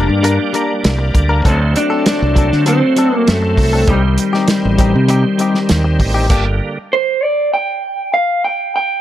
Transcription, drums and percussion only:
0.24 closed hi-hat
0.54 closed hi-hat
0.84 snare, closed hi-hat
1.15 kick, closed hi-hat
1.45 kick, closed hi-hat
1.76 closed hi-hat
2.06 snare, closed hi-hat
2.36 kick, closed hi-hat
2.52 snare
2.66 closed hi-hat
2.96 closed hi-hat
3.27 snare, closed hi-hat
3.57 kick, open hi-hat
3.87 kick, closed hi-hat
4.18 closed hi-hat
4.34 snare
4.48 snare, closed hi-hat
4.78 kick, closed hi-hat
5.08 closed hi-hat
5.39 closed hi-hat
5.54 snare
5.69 snare, closed hi-hat
6.00 kick, open hi-hat
6.30 kick, closed hi-hat, crash

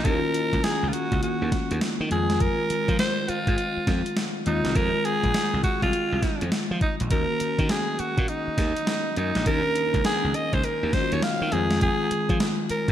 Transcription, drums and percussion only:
0.05 kick, closed hi-hat
0.34 closed hi-hat
0.53 kick, closed hi-hat
0.64 snare, closed hi-hat
0.93 closed hi-hat
1.12 kick, closed hi-hat
1.23 closed hi-hat
1.52 kick, snare, closed hi-hat
1.71 closed hi-hat
1.81 snare, closed hi-hat
2.11 closed hi-hat
2.30 snare, closed hi-hat
2.40 kick, closed hi-hat
2.70 closed hi-hat
2.88 kick, closed hi-hat
2.99 snare, closed hi-hat
3.29 closed hi-hat
3.47 kick, closed hi-hat
3.58 closed hi-hat
3.87 kick, snare, closed hi-hat
4.06 closed hi-hat
4.17 snare, closed hi-hat
4.46 closed hi-hat
4.65 snare, closed hi-hat
4.76 kick, closed hi-hat
5.05 closed hi-hat
5.23 kick, closed hi-hat
5.34 snare, closed hi-hat
5.64 kick, closed hi-hat
5.82 kick, closed hi-hat
5.93 closed hi-hat
6.22 kick, snare, closed hi-hat
6.41 closed hi-hat
6.52 snare, closed hi-hat
6.81 kick, closed hi-hat
7.00 closed hi-hat
7.11 kick, closed hi-hat
7.40 closed hi-hat
7.59 kick, closed hi-hat
7.69 snare, closed hi-hat
7.99 closed hi-hat
8.18 kick, closed hi-hat
8.28 closed hi-hat
8.58 kick, snare, closed hi-hat
8.77 closed hi-hat
8.87 snare, closed hi-hat
9.16 closed hi-hat
9.35 snare, closed hi-hat
9.46 kick, closed hi-hat
9.76 closed hi-hat
9.94 kick, closed hi-hat
10.05 snare, closed hi-hat
10.34 closed hi-hat
10.53 kick, closed hi-hat
10.64 closed hi-hat
10.93 kick, snare, closed hi-hat
11.12 closed hi-hat
11.22 snare, closed hi-hat
11.52 closed hi-hat
11.71 snare, closed hi-hat
11.81 kick, closed hi-hat
12.11 closed hi-hat
12.29 kick, closed hi-hat
12.40 snare, closed hi-hat
12.70 closed hi-hat

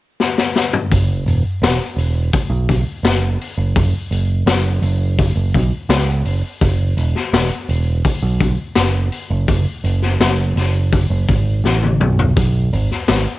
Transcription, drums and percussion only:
0.20 snare
0.38 snare
0.56 snare
0.73 mid tom
0.92 kick, open hi-hat
1.28 open hi-hat
1.63 snare, open hi-hat
1.98 open hi-hat
2.33 kick, open hi-hat
2.69 kick, open hi-hat
3.05 snare, open hi-hat
3.41 open hi-hat
3.76 kick, open hi-hat
4.12 open hi-hat
4.47 snare, open hi-hat
4.82 open hi-hat
5.18 kick, open hi-hat
5.54 kick, open hi-hat
5.90 snare, open hi-hat
6.25 open hi-hat
6.61 kick, open hi-hat
6.97 open hi-hat
7.15 snare
7.34 snare, open hi-hat
7.69 open hi-hat
8.05 kick, open hi-hat
8.40 kick, open hi-hat
8.75 snare, open hi-hat
9.12 open hi-hat
9.48 kick, open hi-hat
9.84 open hi-hat
10.02 snare
10.21 snare, open hi-hat
10.57 snare, open hi-hat
10.92 kick, open hi-hat
11.29 kick, open hi-hat
11.65 snare
11.83 high tom
12.01 mid tom
12.19 floor tom
12.37 kick, open hi-hat
12.73 open hi-hat
12.91 snare
13.08 snare, open hi-hat

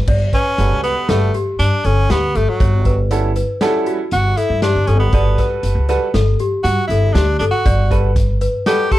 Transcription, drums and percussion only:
0.07 kick, crash
0.33 kick, closed hi-hat
0.58 snare, closed hi-hat
0.83 closed hi-hat
1.09 snare, closed hi-hat
1.34 closed hi-hat
1.59 closed hi-hat
1.84 closed hi-hat
2.10 snare, closed hi-hat
2.35 closed hi-hat
2.60 kick, closed hi-hat
2.85 kick, closed hi-hat
3.11 closed hi-hat
3.36 closed hi-hat
3.61 snare, closed hi-hat
3.86 closed hi-hat
4.11 closed hi-hat
4.37 closed hi-hat
4.62 snare, closed hi-hat
4.87 closed hi-hat
5.13 kick, closed hi-hat
5.38 kick, snare, closed hi-hat
5.63 closed hi-hat
5.89 snare, closed hi-hat
6.14 snare, closed hi-hat
6.39 closed hi-hat
6.65 closed hi-hat
6.90 closed hi-hat
7.15 snare, closed hi-hat
7.40 closed hi-hat
7.66 kick, closed hi-hat
7.91 kick, closed hi-hat
8.16 kick, snare, closed hi-hat
8.41 closed hi-hat
8.66 snare, closed hi-hat
8.91 kick, snare, closed hi-hat

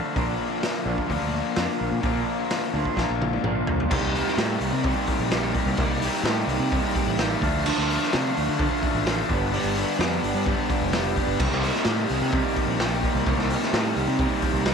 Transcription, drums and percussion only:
0.16 kick, open hi-hat
0.63 snare, open hi-hat
0.98 kick
1.10 kick, open hi-hat
1.56 snare, open hi-hat
2.03 kick, open hi-hat
2.50 snare, open hi-hat
2.85 kick
2.97 kick, snare
3.22 mid tom
3.33 mid tom
3.44 mid tom
3.67 floor tom
3.80 floor tom
3.91 kick, crash
4.15 open hi-hat
4.27 snare
4.38 snare, open hi-hat
4.61 open hi-hat
4.84 kick, open hi-hat
5.07 kick, open hi-hat
5.31 snare, open hi-hat
5.55 kick, open hi-hat
5.77 kick, open hi-hat
6.02 open hi-hat
6.25 snare, open hi-hat
6.49 open hi-hat
6.72 kick, open hi-hat
6.95 kick, open hi-hat
7.19 snare, open hi-hat
7.42 kick, open hi-hat
7.66 crash
7.79 snare
7.90 open hi-hat
8.03 snare
8.13 snare, open hi-hat
8.37 open hi-hat
8.59 kick, open hi-hat
8.83 kick, open hi-hat
9.07 snare, open hi-hat
9.29 kick, open hi-hat
9.54 open hi-hat
9.77 open hi-hat
10.00 snare, open hi-hat
10.24 open hi-hat
10.46 kick, open hi-hat
10.70 kick, open hi-hat
10.93 snare, open hi-hat
11.16 kick, open hi-hat
11.40 kick, crash
11.51 snare
11.63 open hi-hat
11.75 snare
11.84 snare, open hi-hat
12.09 open hi-hat
12.32 kick, open hi-hat
12.56 kick, open hi-hat
12.80 snare, open hi-hat
13.03 kick, open hi-hat
13.26 kick, open hi-hat
13.39 snare
13.50 open hi-hat
13.62 snare
13.73 snare, open hi-hat
13.96 open hi-hat
14.19 kick, open hi-hat
14.42 kick, open hi-hat
14.65 snare, open hi-hat

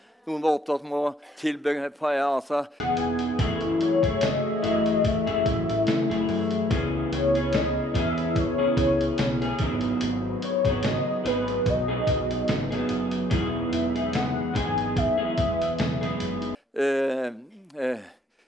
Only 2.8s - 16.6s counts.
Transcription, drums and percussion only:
2.80 snare, closed hi-hat
2.97 closed hi-hat
3.19 closed hi-hat
3.39 kick, closed hi-hat
3.61 closed hi-hat
3.81 closed hi-hat
4.03 kick, closed hi-hat
4.21 snare, closed hi-hat
4.64 closed hi-hat
4.86 closed hi-hat
5.04 kick, closed hi-hat
5.27 closed hi-hat
5.46 kick, closed hi-hat
5.69 closed hi-hat
5.87 snare, closed hi-hat
6.11 snare, closed hi-hat
6.29 open hi-hat
6.51 closed hi-hat
6.71 kick, closed hi-hat
7.13 closed hi-hat
7.35 closed hi-hat
7.53 snare, closed hi-hat
7.95 kick, closed hi-hat
8.18 closed hi-hat
8.36 kick, closed hi-hat
8.77 kick, closed hi-hat
9.01 closed hi-hat
9.18 snare, closed hi-hat
9.42 snare, closed hi-hat
9.59 kick, closed hi-hat
9.81 closed hi-hat
10.01 closed hi-hat
10.42 closed hi-hat
10.65 kick, closed hi-hat
10.83 snare, closed hi-hat
11.26 closed hi-hat
11.48 closed hi-hat
11.66 kick, closed hi-hat
12.07 kick, closed hi-hat
12.31 closed hi-hat
12.48 snare, closed hi-hat
12.72 snare, closed hi-hat
12.89 closed hi-hat
13.11 closed hi-hat
13.31 kick, closed hi-hat
13.73 closed hi-hat
13.96 closed hi-hat
14.13 snare, closed hi-hat
14.55 kick, closed hi-hat
14.78 closed hi-hat
14.96 kick, closed hi-hat
15.38 kick, closed hi-hat
15.62 closed hi-hat
15.79 snare, closed hi-hat
16.03 snare, closed hi-hat
16.20 closed hi-hat
16.42 closed hi-hat

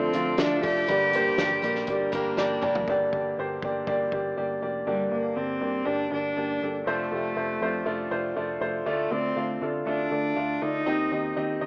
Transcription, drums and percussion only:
0.13 closed hi-hat
0.38 snare, closed hi-hat
0.63 kick, open hi-hat
0.89 closed hi-hat
1.13 closed hi-hat
1.38 snare, closed hi-hat
1.64 closed hi-hat
1.75 snare
1.87 kick, closed hi-hat
2.13 kick, closed hi-hat
2.37 snare
2.62 mid tom
2.75 floor tom
2.88 kick
3.13 kick
3.62 kick
3.87 kick
4.12 kick

